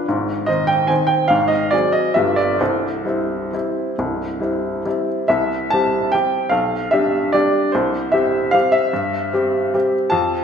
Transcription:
upright piano
0.08 G#1 G#2
0.46 D#3 C4 C5 D#5
0.67 G5
0.87 D#3 C4 C5 G#5
1.07 G5
1.28 G#1 G#2 F5
1.48 D#5
1.71 F#3 C4 G#4 D5
1.92 D#5
2.14 G1 G2 G3 B3 F4 E5
2.36 D5
2.59 C1 C2 C5
3.05 G3 C4 E4
3.53 G3 C4 E4
3.98 C1 C2
4.40 G3 C4 E4
4.85 G3 C4 E4
5.28 C2 E5
5.70 G3 C4 G4 A5
6.12 G3 C4 G4 G5
6.49 B1 F5
6.91 G3 D4 G4 E5
7.33 G3 D4 G4 D5
7.72 C2 C5
8.12 G3 C4 G4 E5
8.51 G3 C4 G4 F5
8.72 E5
8.93 G2
9.33 G3 C4 G4
9.74 G3 C4 G4
10.10 F2 A5

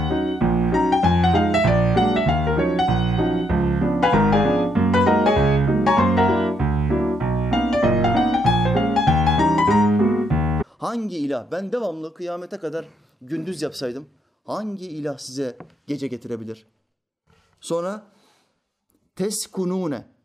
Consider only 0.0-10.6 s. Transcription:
grand piano
Already playing: F#5
0.10 F#3 C#4 D#4
0.41 A#1 A#2
0.71 F#3 C#4 D#4 A#5
0.92 G5
1.03 F2 G#5
1.24 F#5
1.33 F3 G#3 D#4 F5
1.54 E5
1.64 A#1 D5
1.94 F#3 G#3 A#3 D4 F#5
2.16 E5
2.26 D#2 F5
2.47 A#4
2.56 F3 F#3 C#4 D#4 C#5
2.79 F#5
2.88 A#1
3.18 F3 F#3 C#4 D#4
3.49 C#2 F3
3.81 F3 B3 C#4 D4
4.03 B4 F5 G#5 B5
4.12 G#1 G#2 A#4 A#5
4.32 G#4 D5 F5 G#5
4.44 F3 B3 C#4 D4
4.75 F#2 A#3
4.94 B4 B5
5.06 F#3 G#3 A#3 D#4 A#4 D#5 F#5 A#5
5.26 G#4 C#5 D#5 G#5
5.36 C#2 C#3
5.66 F#3 G#3 A#3 D#4
5.86 C#5 G#5 A#5 C#6
5.97 F#2 A#3 C5 C6
6.17 A#4 E5 F#5 A#5
6.27 F#3 A#3 D4 E4
6.59 D2
6.89 F#3 A#3 D4 E4
7.20 B1
7.51 A#3 B3 C#4 D#4 F5
7.73 D5
7.82 F#1 A#2 D#5
8.04 F5
8.14 A#3 B3 C#4 D#4 F#5
8.34 G5
8.44 A#1 G#5
8.65 C5
8.74 G#3 A#3 C#4 F5
8.96 G#5
9.07 D#2 G5
9.27 G#5
9.37 E3 G3 C#4 D#4 A#5
9.58 B5
9.67 G#2 G#3 A#5
9.99 G#3 A#3 B3 F#4
10.30 D#2
10.60 G#3

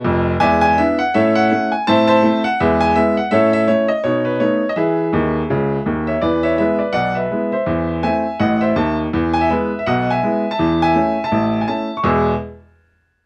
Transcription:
upright piano
0.04 F1 F2
0.40 E2 G#3 D5 E5 G#5
0.61 G#5
0.78 B3 D4 E4 E5
0.99 F#5
1.14 A2 C#4 A4 C#5 E5
1.35 F#5
1.52 A3 C#4 E4
1.72 G#5
1.87 A2 C4 C5 E5 A5
2.07 C5 E5 A5
2.23 A3 C4 E4
2.44 F#5
2.60 E2 G#3 G#4 B4 E5
2.81 G#5
2.96 G#3 B3 E4 E5
3.17 F#5
3.31 A2 C#4 A4 C#5 E5
3.53 E5
3.68 A3 C#4 E4 C#5
3.88 D#5
4.04 B2 D#4 C#5
4.25 B4
4.40 A3 B3 D#4 C#5
4.69 D#5
4.76 E3 G#4 B4 E5
5.13 D#2 D#3
5.50 C#2 C#3
5.86 D#2 D#3
6.07 C#5 E5
6.21 E2 E3 B4 D5
6.43 C#5 E5
6.58 G#3 B3 E4 B4 E5
6.79 B4 D5
6.93 B1 B2 D5 F#5
7.15 B4 E5
7.31 G#3 B3 E4
7.52 C5 E5
7.66 E2 E3
8.03 A3 C4 E4 E5 G#5
8.40 A1 A2 D#5 F#5
8.61 C5 E5
8.76 D#2 D#3 E5 A5
9.13 E2 E3
9.34 G#5
9.41 E5
9.49 G#3 B3 E4 B4 E5
9.79 E5
9.86 B1 B2 D#5 F#5
10.10 E5 G#5
10.23 G#3 B3 E4
10.51 E5 A5
10.59 E2 E3
10.82 E5 G#5
10.96 A3 C#4 E4
11.24 E5 A5
11.32 A1 A2
11.61 G#5
11.68 A3 C#4 E4 E5 A5
11.97 C#6
12.03 E2 B2 G#3 B3 E4 G#4 E6

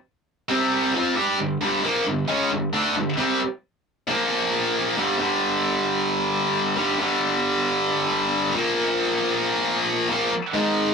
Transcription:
distorted electric guitar
0.49 C3 G3 C4
0.94 F3 C4 F4
1.16 G3 D4 G4
1.38 G2 D3
1.61 G2 D3 G3
1.83 A#2 F3 A#3
2.06 G2 D3
2.28 C#3 G#3 C#4
2.51 G2 D3
2.73 D3 A3 D4
2.96 G2 D3
3.17 C3 G3 C4
4.07 A#2 F3 A#3
4.97 G2 D3 G3
5.19 G2 D3 G3
6.76 G2 D3 G3
6.97 G2 D3 G3
8.54 A#2 F3 A#3
10.10 A#2 F3 A#3
10.54 G#2 D#3 G#3

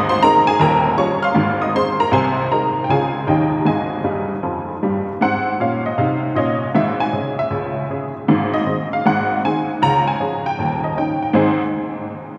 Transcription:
honky-tonk piano
Already playing: G#1 G#2
0.09 C5 C6
0.22 G#3 C4 D#4 A#4 A#5
0.47 G#4 G#5
0.60 D#1 D#2 A#4 G5 A#5
0.97 G3 C#4 F4 C#5 C#6
1.23 F5 C6 F6
1.35 G#1 G#2
1.62 D#5 D#6
1.75 G#3 C4 G#4 C5 C6
2.00 A#4 A#5
2.11 C2 C3 C5 G#5 C6
2.51 G#3 D#4 G#4 A#4 A#5
2.84 G5
2.89 C#2 C#3 G#3 C#4 F4 G#4 F5 G#5
3.27 D#2 D#3 F3 C#4 D#4 G4 D#5 G5
3.65 G#1 G#2 G#4 D#5 G#5
4.04 G2 G3
4.43 F2 F3
4.83 G2 G3
5.21 G#2 C4 F#5
5.60 A#2 C#4 F5
5.86 D#5
5.98 C3 D#4 F5
6.35 A#2 C#4 D#5
6.75 G#1 G#2 E5
7.00 G#5
7.13 C#3 C#4 G#4
7.39 E5
7.50 C#2 C#3
7.90 C#3 C#4 G#4
8.28 G#1 G#2
8.54 D#5
8.66 D#3 C4 G#4
8.93 F5
9.06 G#1 G#2 F#5
9.44 D#3 C4 G#4 G#5
9.82 C#2 C#3 A#5
10.08 G#5
10.20 F3 C#4 G#4
10.46 G5
10.59 D#1 D#2
10.84 D#5
10.97 D#3 C#4 D#4 G5
11.22 G5
11.33 G#2 D#3 C4 D#4 G#4 C5 G#5

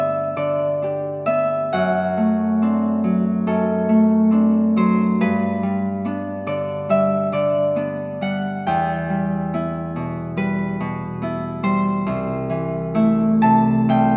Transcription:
harp
Already playing: G2 D3 B3 D4 G4 B4 D5 E5
0.36 D3 D5
0.82 D4 G4
1.26 B3 E5
1.73 F#2 F#5
2.17 A3
2.62 C4 D4
3.04 F#3
3.47 F#2 A4
3.89 A3
4.31 C4 D4
4.76 F#3 C5
5.21 G2 B4
5.63 G3
6.05 B3 D4
6.47 D3 D5
6.89 G3 E5
7.32 D3 D5
7.76 B3 D4
8.21 G3 F#5
8.67 E2 G5
9.10 G3
9.54 B3 E4
9.96 B2
10.37 G3 B4
10.80 B2
11.22 B3 E4
11.63 G3 C5
12.06 C2
12.50 E3
12.94 A3 E4
13.42 C3 A5
13.89 C2 G5

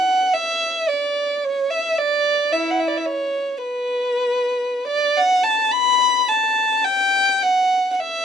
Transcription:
violin
Already playing: F#5
0.33 E5
0.88 D5
1.44 C#5
1.71 E5
1.98 D5
2.52 E4 E5
2.71 F#5
2.80 E5
2.88 D5
2.97 E5
3.06 C#5
3.58 B4
4.87 D5
5.17 F#5
5.44 A5
5.72 B5
6.28 A5
6.85 G5
7.42 F#5
7.92 F#5
8.00 E5

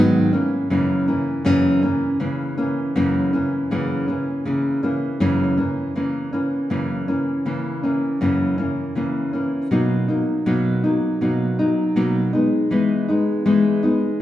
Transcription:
nylon-string guitar
Already playing: G#2 D#3 F#3 B3 D#4
0.33 E3 A#3 C#4
0.70 F#2 C#3 E3 A#3 C#4
1.08 E3 A#3 C#4
1.45 F#2 C#3 E3 A#3 C#4
1.83 E3 A#3 C#4
2.20 C#3 E3 A#3 C#4
2.58 E3 A#3 C#4
2.96 F#2 C#3 E3 A#3 C#4
3.33 E3 A#3 C#4
3.71 F#2 C#3 E3 A#3 C#4
4.08 E3 A#3 C#4
4.45 C#3 E3 A#3 C#4
4.83 E3 A#3 C#4
5.20 F#2 C#3 E3 A#3 C#4
5.57 E3 A#3 C#4
5.95 C#3 E3 A#3 C#4
6.33 E3 A#3 C#4
6.70 F#2 C#3 E3 A#3 C#4
7.08 E3 A#3 C#4
7.46 C#3 E3 A#3 C#4
7.83 E3 A#3 C#4
8.21 F#2 C#3 E3 A#3 C#4
8.58 E3 A#3 C#4
8.95 C#3 E3 A#3 C#4
9.33 E3 A#3 C#4
9.71 B2 F#3 A#3 D#4
10.08 F#3 A#3 D#4
10.46 B2 F#3 A#3 D#4
10.84 F#3 A#3 D#4
11.21 B2 F#3 A#3 D#4
11.59 F#3 A#3 D#4
11.96 B2 F#3 A#3 D#4
12.33 G#3 B3 D#4
12.71 E3 G#3 B3 D#4
13.08 G#3 B3 D#4
13.45 E3 G#3 B3 D#4
13.83 G#3 B3 D#4

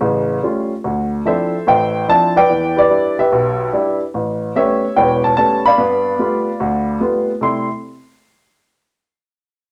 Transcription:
upright piano
0.01 A1 C#3
0.43 G3 A3 C#4 F4
0.84 D2
1.25 F3 C4 D4 E4 A4 C5 E5
1.67 A1 C5 E5 G5
2.08 F3 C4 D4 E4 A5
2.36 B4 D5 G5
2.50 E2 E3
2.77 G4 B4 D5
2.90 G3 D4 E4
3.19 G4 B4 E5
3.32 B1
3.73 G3 D4 E4
4.14 A1
4.55 G3 A3 B3 C#4 G4 C#5 E5
4.96 E1 E2 B4 C#5 G5
5.24 A5
5.37 G3 A3 B3 C#4 A5
5.66 D5 F5 B5
5.78 G2 B3
6.19 G3 A3 B3 F4
6.60 D2
7.00 G3 A3 B3 F4
7.41 C3 G3 A3 E4 C6

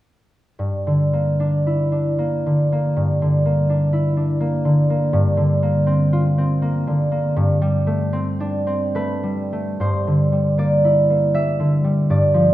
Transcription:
harp
0.59 G2
0.87 D3
1.13 A#3
1.40 D4
1.67 E4
1.92 D4
2.19 A#3
2.46 D3
2.72 A#3
2.96 G2
3.22 D3
3.46 A#3
3.69 D4
3.93 E4
4.17 D4
4.40 A#3
4.65 D3
4.90 A#3
5.13 G2
5.37 D3
5.63 A#3
5.87 C4
6.13 F4
6.38 C4
6.62 A#3
6.87 D3
7.11 A#3
7.36 G2
7.62 G3
7.87 A3
8.13 C4
8.40 D4
8.67 C4
8.95 A3 B4
9.23 G3
9.53 A3
9.80 G2 C5
10.07 D3
10.32 G3
10.58 A#3 D5
10.84 E4
11.10 A#3
11.34 G3 E5
11.60 D3
11.84 G3
12.10 G2 D5
12.34 F3

